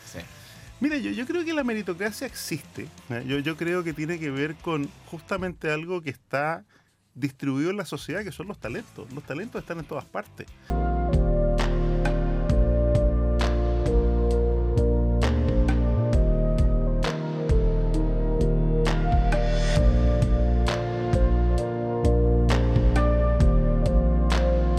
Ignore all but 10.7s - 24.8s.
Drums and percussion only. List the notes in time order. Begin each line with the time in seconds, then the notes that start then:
11.13 kick, closed hi-hat
11.58 clap, closed hi-hat
12.05 cross-stick, closed hi-hat
12.50 kick, closed hi-hat
12.95 kick, closed hi-hat
13.40 clap, closed hi-hat
13.86 kick, closed hi-hat
14.31 closed hi-hat
14.78 closed hi-hat
15.22 clap, closed hi-hat
15.49 kick
15.68 cross-stick, closed hi-hat
16.13 kick, closed hi-hat
16.58 kick, closed hi-hat
17.03 clap, closed hi-hat
17.49 kick, closed hi-hat
17.94 closed hi-hat
18.41 closed hi-hat
18.85 clap, closed hi-hat
19.12 kick
19.32 cross-stick, closed hi-hat
19.77 kick, closed hi-hat
20.22 kick, closed hi-hat
20.67 clap, closed hi-hat
21.13 kick, closed hi-hat
21.58 closed hi-hat
22.05 closed hi-hat
22.49 clap, closed hi-hat
22.76 kick
22.96 cross-stick, closed hi-hat
23.40 kick, closed hi-hat
23.86 kick, closed hi-hat
24.30 clap, closed hi-hat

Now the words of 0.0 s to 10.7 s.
Sí. Mira, yo, yo creo que la meritocracia existe. ¿eh? Yo, yo creo que tiene que ver con justamente algo que está distribuido en la sociedad, que son los talentos. Los talentos están en todas partes.